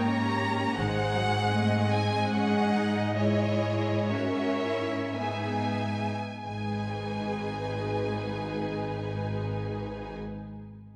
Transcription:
0, 0, Header, 1, 6, 480
1, 0, Start_track
1, 0, Key_signature, 5, "minor"
1, 0, Tempo, 729927
1, 504, Time_signature, 3, 2, 24, 8
1, 995, Tempo, 800000
1, 1475, Tempo, 849858
1, 1955, Tempo, 937500
1, 2435, Tempo, 1084991
1, 2915, Tempo, 1263158
1, 3395, Tempo, 1197605
1, 5203, End_track
2, 0, Start_track
2, 0, Title_t, "Violin section"
2, 0, Program_c, 0, 48
2, 38, Note_on_c, 0, 82, 74
2, 506, Note_off_c, 0, 82, 0
2, 515, Note_on_c, 0, 78, 85
2, 1237, Note_off_c, 0, 78, 0
2, 1239, Note_on_c, 0, 80, 78
2, 1467, Note_on_c, 0, 78, 70
2, 1478, Note_off_c, 0, 80, 0
2, 1951, Note_off_c, 0, 78, 0
2, 1961, Note_on_c, 0, 73, 67
2, 2429, Note_off_c, 0, 73, 0
2, 2444, Note_on_c, 0, 76, 62
2, 2919, Note_off_c, 0, 76, 0
2, 2919, Note_on_c, 0, 80, 51
2, 3386, Note_off_c, 0, 80, 0
2, 3391, Note_on_c, 0, 80, 49
2, 4884, Note_off_c, 0, 80, 0
2, 5203, End_track
3, 0, Start_track
3, 0, Title_t, "Violin section"
3, 0, Program_c, 1, 48
3, 0, Note_on_c, 1, 73, 49
3, 30, Note_on_c, 1, 67, 50
3, 491, Note_off_c, 1, 73, 0
3, 502, Note_off_c, 1, 67, 0
3, 508, Note_on_c, 1, 72, 48
3, 511, Note_on_c, 1, 68, 50
3, 997, Note_off_c, 1, 72, 0
3, 999, Note_on_c, 1, 75, 50
3, 1460, Note_off_c, 1, 68, 0
3, 1466, Note_off_c, 1, 75, 0
3, 1473, Note_on_c, 1, 75, 57
3, 1477, Note_on_c, 1, 68, 52
3, 1947, Note_off_c, 1, 68, 0
3, 1956, Note_on_c, 1, 68, 46
3, 2416, Note_off_c, 1, 75, 0
3, 2426, Note_off_c, 1, 68, 0
3, 2430, Note_on_c, 1, 73, 46
3, 2432, Note_on_c, 1, 70, 43
3, 2912, Note_off_c, 1, 73, 0
3, 2913, Note_off_c, 1, 70, 0
3, 2913, Note_on_c, 1, 76, 39
3, 2914, Note_on_c, 1, 68, 40
3, 3261, Note_off_c, 1, 76, 0
3, 3268, Note_off_c, 1, 68, 0
3, 3394, Note_on_c, 1, 71, 39
3, 3395, Note_on_c, 1, 68, 38
3, 4888, Note_off_c, 1, 68, 0
3, 4888, Note_off_c, 1, 71, 0
3, 5203, End_track
4, 0, Start_track
4, 0, Title_t, "Viola section"
4, 0, Program_c, 2, 48
4, 0, Note_on_c, 2, 58, 50
4, 36, Note_on_c, 2, 61, 50
4, 269, Note_off_c, 2, 61, 0
4, 276, Note_on_c, 2, 61, 50
4, 488, Note_off_c, 2, 58, 0
4, 503, Note_off_c, 2, 61, 0
4, 506, Note_on_c, 2, 56, 48
4, 507, Note_on_c, 2, 63, 47
4, 741, Note_off_c, 2, 56, 0
4, 749, Note_on_c, 2, 54, 50
4, 996, Note_off_c, 2, 63, 0
4, 997, Note_off_c, 2, 54, 0
4, 999, Note_on_c, 2, 60, 48
4, 1001, Note_on_c, 2, 57, 53
4, 1230, Note_off_c, 2, 57, 0
4, 1242, Note_on_c, 2, 56, 47
4, 1467, Note_off_c, 2, 60, 0
4, 1475, Note_on_c, 2, 61, 55
4, 1710, Note_off_c, 2, 61, 0
4, 1712, Note_on_c, 2, 63, 49
4, 1946, Note_off_c, 2, 56, 0
4, 1953, Note_on_c, 2, 56, 45
4, 1956, Note_off_c, 2, 63, 0
4, 1956, Note_on_c, 2, 64, 50
4, 2424, Note_off_c, 2, 56, 0
4, 2426, Note_off_c, 2, 64, 0
4, 2436, Note_on_c, 2, 61, 45
4, 2436, Note_on_c, 2, 66, 44
4, 2661, Note_off_c, 2, 66, 0
4, 2666, Note_on_c, 2, 64, 39
4, 2912, Note_on_c, 2, 63, 37
4, 2913, Note_on_c, 2, 59, 38
4, 2915, Note_off_c, 2, 61, 0
4, 2915, Note_off_c, 2, 64, 0
4, 3268, Note_off_c, 2, 59, 0
4, 3268, Note_off_c, 2, 63, 0
4, 3394, Note_on_c, 2, 56, 36
4, 3396, Note_on_c, 2, 63, 34
4, 4888, Note_off_c, 2, 56, 0
4, 4889, Note_off_c, 2, 63, 0
4, 5203, End_track
5, 0, Start_track
5, 0, Title_t, "Cello section"
5, 0, Program_c, 3, 48
5, 0, Note_on_c, 3, 44, 50
5, 482, Note_off_c, 3, 44, 0
5, 500, Note_on_c, 3, 44, 60
5, 3252, Note_off_c, 3, 44, 0
5, 3391, Note_on_c, 3, 44, 40
5, 4884, Note_off_c, 3, 44, 0
5, 5203, End_track
6, 0, Start_track
6, 0, Title_t, "Double bass section"
6, 0, Program_c, 4, 48
6, 503, Note_on_c, 4, 32, 51
6, 969, Note_off_c, 4, 32, 0
6, 3395, Note_on_c, 4, 32, 38
6, 4888, Note_off_c, 4, 32, 0
6, 5203, End_track
0, 0, End_of_file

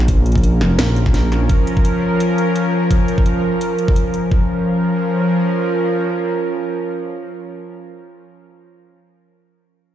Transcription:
0, 0, Header, 1, 4, 480
1, 0, Start_track
1, 0, Key_signature, -5, "minor"
1, 0, Tempo, 352941
1, 109, Time_signature, 4, 2, 24, 8
1, 13531, End_track
2, 0, Start_track
2, 0, Title_t, "Synth drone"
2, 0, Program_c, 0, 95
2, 0, Note_on_c, 0, 53, 80
2, 0, Note_on_c, 0, 61, 73
2, 0, Note_on_c, 0, 70, 92
2, 5815, Note_off_c, 0, 53, 0
2, 5816, Note_off_c, 0, 70, 0
2, 5817, Note_off_c, 0, 61, 0
2, 5864, Note_on_c, 0, 53, 80
2, 5864, Note_on_c, 0, 61, 72
2, 5864, Note_on_c, 0, 70, 89
2, 10388, Note_off_c, 0, 53, 0
2, 10388, Note_off_c, 0, 70, 0
2, 10389, Note_off_c, 0, 61, 0
2, 13531, End_track
3, 0, Start_track
3, 0, Title_t, "Detuned saw bass"
3, 0, Program_c, 1, 39
3, 0, Note_on_c, 1, 34, 94
3, 833, Note_on_c, 1, 29, 91
3, 854, Note_off_c, 1, 34, 0
3, 1054, Note_off_c, 1, 29, 0
3, 1075, Note_on_c, 1, 34, 100
3, 2018, Note_off_c, 1, 34, 0
3, 13531, End_track
4, 0, Start_track
4, 0, Title_t, "Drums"
4, 5, Note_on_c, 9, 40, 38
4, 112, Note_on_c, 9, 42, 80
4, 113, Note_on_c, 9, 36, 117
4, 141, Note_off_c, 9, 40, 0
4, 248, Note_off_c, 9, 42, 0
4, 249, Note_off_c, 9, 36, 0
4, 352, Note_on_c, 9, 42, 36
4, 434, Note_off_c, 9, 42, 0
4, 434, Note_on_c, 9, 42, 30
4, 483, Note_on_c, 9, 36, 106
4, 513, Note_off_c, 9, 42, 0
4, 513, Note_on_c, 9, 42, 24
4, 592, Note_off_c, 9, 42, 0
4, 592, Note_on_c, 9, 42, 69
4, 619, Note_off_c, 9, 36, 0
4, 728, Note_off_c, 9, 42, 0
4, 830, Note_on_c, 9, 40, 61
4, 966, Note_off_c, 9, 40, 0
4, 1070, Note_on_c, 9, 38, 124
4, 1070, Note_on_c, 9, 42, 86
4, 1206, Note_off_c, 9, 38, 0
4, 1206, Note_off_c, 9, 42, 0
4, 1312, Note_on_c, 9, 42, 37
4, 1442, Note_on_c, 9, 40, 36
4, 1444, Note_on_c, 9, 36, 109
4, 1448, Note_off_c, 9, 42, 0
4, 1551, Note_on_c, 9, 38, 37
4, 1551, Note_on_c, 9, 42, 68
4, 1578, Note_off_c, 9, 40, 0
4, 1580, Note_off_c, 9, 36, 0
4, 1687, Note_off_c, 9, 38, 0
4, 1687, Note_off_c, 9, 42, 0
4, 1794, Note_on_c, 9, 40, 52
4, 1794, Note_on_c, 9, 42, 38
4, 1930, Note_off_c, 9, 40, 0
4, 1930, Note_off_c, 9, 42, 0
4, 2032, Note_on_c, 9, 42, 78
4, 2034, Note_on_c, 9, 36, 120
4, 2168, Note_off_c, 9, 42, 0
4, 2170, Note_off_c, 9, 36, 0
4, 2274, Note_on_c, 9, 42, 38
4, 2405, Note_on_c, 9, 36, 109
4, 2410, Note_off_c, 9, 42, 0
4, 2513, Note_on_c, 9, 42, 66
4, 2541, Note_off_c, 9, 36, 0
4, 2649, Note_off_c, 9, 42, 0
4, 2997, Note_on_c, 9, 42, 83
4, 3133, Note_off_c, 9, 42, 0
4, 3239, Note_on_c, 9, 42, 35
4, 3375, Note_off_c, 9, 42, 0
4, 3476, Note_on_c, 9, 42, 64
4, 3612, Note_off_c, 9, 42, 0
4, 3953, Note_on_c, 9, 36, 119
4, 3955, Note_on_c, 9, 42, 78
4, 4089, Note_off_c, 9, 36, 0
4, 4091, Note_off_c, 9, 42, 0
4, 4192, Note_on_c, 9, 42, 35
4, 4324, Note_on_c, 9, 36, 107
4, 4328, Note_off_c, 9, 42, 0
4, 4431, Note_on_c, 9, 42, 64
4, 4460, Note_off_c, 9, 36, 0
4, 4567, Note_off_c, 9, 42, 0
4, 4912, Note_on_c, 9, 42, 77
4, 5048, Note_off_c, 9, 42, 0
4, 5148, Note_on_c, 9, 42, 35
4, 5281, Note_on_c, 9, 36, 113
4, 5284, Note_off_c, 9, 42, 0
4, 5387, Note_on_c, 9, 42, 62
4, 5417, Note_off_c, 9, 36, 0
4, 5523, Note_off_c, 9, 42, 0
4, 5628, Note_on_c, 9, 42, 34
4, 5764, Note_off_c, 9, 42, 0
4, 5869, Note_on_c, 9, 36, 108
4, 6005, Note_off_c, 9, 36, 0
4, 13531, End_track
0, 0, End_of_file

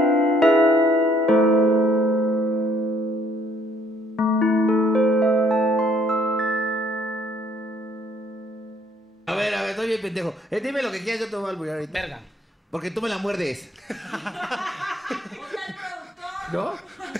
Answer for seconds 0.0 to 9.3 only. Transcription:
0, 0, Header, 1, 2, 480
1, 0, Start_track
1, 0, Key_signature, 0, "minor"
1, 0, Tempo, 852273
1, 717, Time_signature, 3, 2, 24, 8
1, 717, Tempo, 940439
1, 1677, Tempo, 1020408
1, 4555, End_track
2, 0, Start_track
2, 0, Title_t, "Handbells"
2, 0, Program_c, 0, 14
2, 0, Note_on_c, 0, 62, 57
2, 0, Note_on_c, 0, 65, 48
2, 0, Note_on_c, 0, 71, 44
2, 0, Note_on_c, 0, 77, 78
2, 216, Note_off_c, 0, 77, 0
2, 220, Note_off_c, 0, 62, 0
2, 221, Note_off_c, 0, 65, 0
2, 221, Note_off_c, 0, 71, 0
2, 236, Note_on_c, 0, 71, 44
2, 237, Note_on_c, 0, 64, 56
2, 238, Note_on_c, 0, 76, 87
2, 241, Note_on_c, 0, 68, 50
2, 703, Note_off_c, 0, 76, 0
2, 707, Note_off_c, 0, 71, 0
2, 708, Note_off_c, 0, 64, 0
2, 710, Note_off_c, 0, 68, 0
2, 722, Note_on_c, 0, 72, 60
2, 723, Note_on_c, 0, 64, 39
2, 725, Note_on_c, 0, 57, 43
2, 725, Note_on_c, 0, 69, 40
2, 1660, Note_off_c, 0, 72, 0
2, 2141, Note_off_c, 0, 64, 0
2, 2142, Note_off_c, 0, 57, 0
2, 2142, Note_off_c, 0, 69, 0
2, 2162, Note_on_c, 0, 57, 53
2, 2270, Note_on_c, 0, 64, 47
2, 2397, Note_on_c, 0, 69, 48
2, 2522, Note_on_c, 0, 72, 49
2, 2649, Note_on_c, 0, 76, 43
2, 2784, Note_on_c, 0, 81, 45
2, 2916, Note_on_c, 0, 84, 39
2, 3059, Note_on_c, 0, 88, 41
2, 3200, Note_on_c, 0, 93, 43
2, 4287, Note_off_c, 0, 64, 0
2, 4288, Note_off_c, 0, 93, 0
2, 4290, Note_off_c, 0, 57, 0
2, 4290, Note_off_c, 0, 84, 0
2, 4290, Note_off_c, 0, 88, 0
2, 4291, Note_off_c, 0, 69, 0
2, 4291, Note_off_c, 0, 72, 0
2, 4291, Note_off_c, 0, 76, 0
2, 4292, Note_off_c, 0, 81, 0
2, 4555, End_track
0, 0, End_of_file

